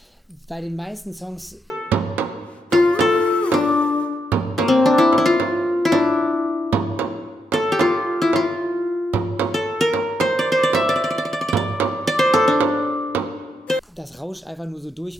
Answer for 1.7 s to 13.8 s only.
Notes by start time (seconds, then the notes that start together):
Already playing: A4
1.92 frame drum
2.18 frame drum
2.72 F4, frame drum
2.97 A4, frame drum
3.51 D4, frame drum
4.32 frame drum
4.58 A#3, frame drum
4.68 C4
4.86 D4
4.98 E4
5.13 frame drum
5.18 E4
5.26 F4
5.40 frame drum
5.85 E4
5.92 D4, frame drum
6.73 frame drum
6.99 frame drum
7.52 A4, frame drum
7.72 G4
7.79 F4, frame drum
8.22 E4
8.33 F4, frame drum
9.13 frame drum
9.40 frame drum
9.54 A4
9.81 A#4
9.94 frame drum
10.20 C5, frame drum
10.39 D5
10.52 C5
10.63 D5
10.73 E5, frame drum
10.89 D5
10.96 D5
11.04 D5
11.10 D5
11.18 D5
11.25 D5
11.33 D5
11.41 D5
11.48 D5
11.53 D5, frame drum
11.80 frame drum
12.07 D5
12.19 C5
12.34 A4, frame drum
12.48 D4
12.61 frame drum
13.15 frame drum
13.69 C5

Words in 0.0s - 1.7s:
bei den meisten Songs,